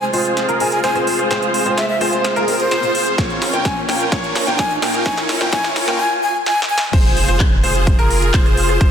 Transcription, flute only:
0.60 G#5
0.72 G#5
0.84 G#5
1.77 E5
1.89 E5
2.60 C5
3.65 G#5
4.59 G#5
5.06 G#5
5.53 G#5
6.00 G#5
6.23 G#5
6.46 G#5
6.70 G#5

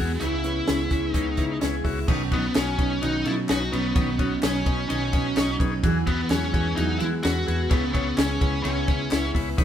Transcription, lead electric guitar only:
Already playing: B3
0.20 E4
1.09 D#4
2.33 B3
2.57 C#4
3.04 D#4
3.27 E4
3.50 F#4
3.72 B3
4.44 C#4
4.89 C#4
6.07 B3
6.30 C#4
6.76 D#4
6.99 E4
7.23 F#4
7.70 B3
7.93 B3
8.16 C#4
8.63 C#4

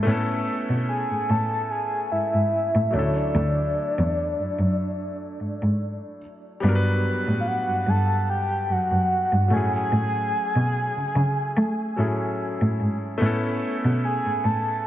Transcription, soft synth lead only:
0.89 G#5
1.29 A5
1.70 G#5
2.12 E5
2.93 C#5
3.16 D5
7.40 F5
7.47 F#5
7.89 A5
8.30 G5
8.72 F#5
9.53 G#5
9.76 G#5
14.04 G#5
14.45 A5

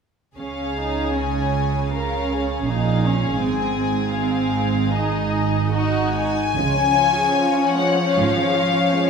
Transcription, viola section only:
0.38 C#4
0.79 D#4
1.17 C#4
1.92 C#4
2.68 D#4
3.05 C#4
3.42 C4
4.16 C4
4.93 D#4
5.74 D#4
6.58 F3 C#4

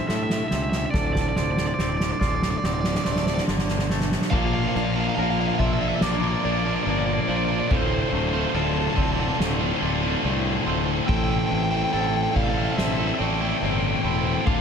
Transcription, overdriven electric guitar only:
0.07 E5
0.16 E5
0.23 E5
0.32 E5
0.39 E5
0.48 E5
0.55 E5
0.63 E5
0.70 E5
0.77 E5
0.86 E5
0.90 D5
0.98 D5
1.06 D5
1.13 D5
1.21 D5
1.29 D5
1.36 D5
1.44 D5
1.51 D5
1.59 D5
1.67 D5
1.74 D5
1.82 D5
1.90 D5
1.97 D5
2.04 D5
2.12 D5
2.20 D5
2.28 D5
2.35 D5
2.43 D5
2.50 D5
2.58 D5
2.65 D5
2.74 D5
2.81 D5
2.89 D5
2.96 D5
3.04 D5
3.12 D5
3.18 D5
3.27 D5
3.34 D5
4.30 F5
4.38 F5
4.46 F5
4.54 F5
4.61 F5
4.69 F5
4.77 F5
4.84 F5
4.92 F5
5.00 F5
5.09 F5
5.15 F5
5.23 F5
5.30 F5
5.41 F5
5.48 F5
5.55 F5
5.59 E5
5.67 E5
5.73 E5
5.81 E5
5.88 E5
5.96 E5
6.03 D5
6.12 D5
6.20 D5
6.28 D5
6.34 D5
6.45 D5
6.52 D5
6.59 D5
6.67 D5
6.75 D5
6.83 D5
6.90 D5
6.98 D5
7.06 D5
7.13 D5
7.21 D5
7.29 D5
7.36 D5
7.45 D5
7.51 D5
7.59 D5
7.68 C5 D5
7.79 C5
7.87 C5
7.94 C5
8.02 C5
8.10 C5
8.19 C5
8.26 C5
8.34 C5
8.40 C5
8.49 C5
8.55 A5
8.63 A5
8.71 A5
8.80 A5
8.87 A5
8.96 A5
9.02 A5
9.12 A5
9.20 A5
9.28 A5
11.08 G5
11.16 G5
11.24 G5
11.31 G5
11.39 G5
11.46 G5
11.54 G5
11.63 G5
11.71 G5
11.77 G5
11.84 G5
11.93 G5
12.01 G5
12.07 G5
12.16 G5
12.23 G5
12.31 G5
12.36 F5
12.44 F5
12.49 F5
12.58 F5
12.65 F5
12.72 F5
12.78 E5
12.85 E5
12.92 E5
13.00 E5
13.07 E5
13.15 E5 G5
13.27 G5
13.34 G5
13.42 G5
13.49 G5
13.57 G5
13.65 G5
13.73 G5
13.80 G5
13.87 G5
13.96 G5
14.03 G5
14.11 G5
14.18 G5
14.26 G5
14.34 G5
14.41 G5
14.46 F5
14.53 F5

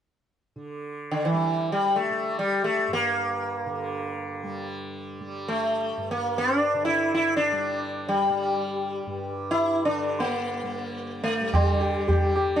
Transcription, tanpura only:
0.56 D3
1.33 G3
2.10 G3
2.88 G2
3.66 D3
4.43 G3
5.20 G3
5.98 G2
6.74 D3
7.52 G3
8.30 G3
9.07 G2
9.86 D3
10.63 G3
11.41 G3
11.53 D3
12.15 G3

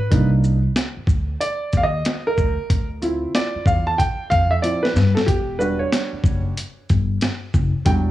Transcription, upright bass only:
0.12 C2
0.97 muted upright bass stroke
1.07 D2
1.73 D#2
2.38 D2
2.70 D2
3.55 muted upright bass stroke
3.66 E2
4.32 F2
4.96 G2
5.28 E1
6.13 muted upright bass stroke
6.24 F#1
6.90 G1
7.54 F#1
7.86 E1

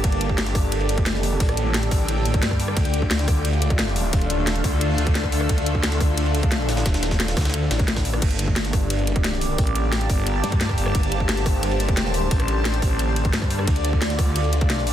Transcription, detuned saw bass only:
0.04 G1
0.99 F#1
1.26 F1
1.40 A1
1.91 A1
2.42 G2
2.77 D2
4.13 D#1
4.64 D2
4.98 D2
5.32 D2
5.49 D2
6.68 A#1
6.86 D#1
7.37 D2
7.71 A1
8.22 G1
10.44 G2
10.95 G1
12.14 D#1
13.33 G2
13.68 D2
14.87 A#1

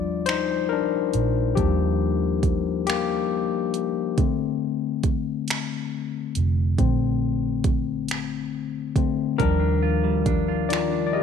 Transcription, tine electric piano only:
Already playing: F3 G3 D4 F4 D5
0.26 D#4 C5
0.69 D4 A#4
1.55 F3 G3 A#3 D4 G4
2.87 A#3 G4
4.18 D3 A3 C4
6.78 D3 A3 C4
8.97 D3 A3 C4
9.38 F3 G3 D4 A#4
10.69 F4 D5
11.06 D5
11.13 G4 D#5

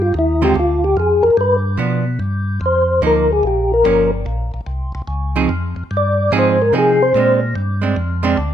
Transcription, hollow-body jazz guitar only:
0.42 D3 G#3 C4 F4
1.77 F3 B3 D4
3.02 F3 A#3 D#4
3.84 F3 A#3 C#4
5.36 F3 C4 D#4 G#4
6.32 F3 C4 D#4 G#4
6.73 F3 C4 D#4 G#4
7.15 G#3 C4 D4
7.82 G#3 C4 D4
8.23 G#3 C4 D4

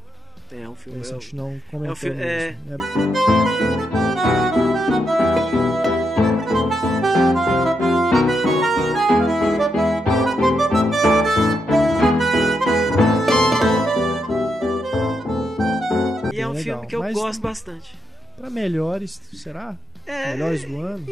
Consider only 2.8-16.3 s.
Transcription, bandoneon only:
2.80 B4 B5
2.98 B4 B5
3.14 C5 C6
3.45 B4 B5
3.78 A4 A5
3.95 G4 G5
4.15 F#4 F#5
4.52 E4 E5
4.74 G4 G5
4.90 F#4 F#5
5.07 E4 E5
5.89 E4 E5
6.21 A4 A5
6.42 A5
6.46 B4 B5
6.54 C5 C6
6.69 A4 A5
7.02 G4 G5
7.35 F4 F5
7.65 E4 E5
7.81 F4 F5
8.14 A#4 A#5
8.28 B4 B5
8.46 C#5 C#6
8.62 A#4 A#5
8.94 G#4 G#5
9.20 F5
9.27 E4 E5
9.59 D4 D5
9.77 E4 E5
10.09 G4 G5
10.26 B4 B5
10.42 C5 C6
10.59 D5 D6
10.74 E5 E6
10.92 D5 D6
11.24 A4 A5
11.72 E4 E5
12.02 G#4 G#5
12.20 B4 B5
12.61 C5 C6
12.66 B4 B5
12.91 B4 B5
13.00 A4 A5
13.63 E5
13.86 D5
14.23 C5
14.29 E5
14.61 D5
14.83 C5
15.19 B4
15.28 A4
15.60 G5
15.81 F#5
16.17 E5
16.24 G5

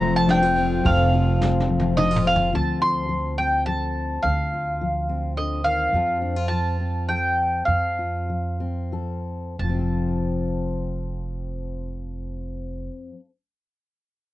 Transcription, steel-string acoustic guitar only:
Already playing: F2 C4 F4 C5
0.00 F3
0.28 D4
0.42 F4
0.59 C4
0.84 F2 A4
1.14 F4
1.42 C4
1.69 F3
1.97 D4
2.11 F4
2.26 C4
2.52 D3 F3 C4 F4 A4
2.82 F4
3.09 F3
3.39 C4
3.66 F3 A4
4.23 D3
4.54 F4
4.81 F3
5.09 C4
5.37 D3
5.65 D#3
5.93 F2 F3 C4 F4 A4
6.22 D4
6.37 F4
6.51 F3
6.80 C4
7.09 F3 A4
7.67 F2
7.99 F4
8.29 F3
8.60 C4
8.92 F3 A4
9.59 F2
9.64 F3
9.69 C4
9.74 F4
9.79 A4

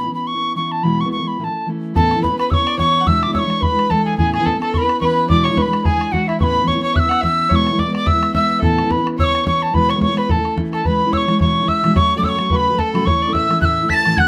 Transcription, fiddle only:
1.95 A4
2.23 B4
2.39 B4
2.51 C#5
2.67 D5
2.78 C#5
3.01 F#5
3.07 E5
3.34 C#5
3.62 B4
3.91 A4
4.06 G#4
4.18 G#4
4.33 G#4
4.46 A4
4.62 A4
4.73 B4
5.01 B4
5.30 D5
5.45 C#5
5.57 B4
5.85 G#4
6.12 F#4
6.28 E4
6.40 B4
6.67 C#5
6.83 C#5
6.95 E5
7.09 F#5
7.21 E5
7.50 C#5
7.79 D5
7.94 D5
8.06 E5
8.34 E5
8.61 A4
8.90 B4
9.18 C#5
9.45 C#5
9.75 B4
9.89 C#5
10.02 C#5
10.18 B4
10.30 A4
10.72 A4
10.85 B4
11.12 C#5
11.40 C#5
11.68 E5
11.96 C#5
12.18 D5
12.24 C#5
12.51 B4
12.80 A4
13.07 C#5
13.22 D5
13.34 E5
13.62 E5
13.90 A5
14.18 F#5

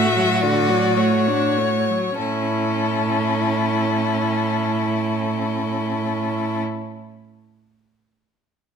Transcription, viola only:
Already playing: A3
0.17 F#3
0.43 D3
0.69 F#3
0.97 A3
1.27 D4
1.58 A3
1.89 F#3
2.18 C#4

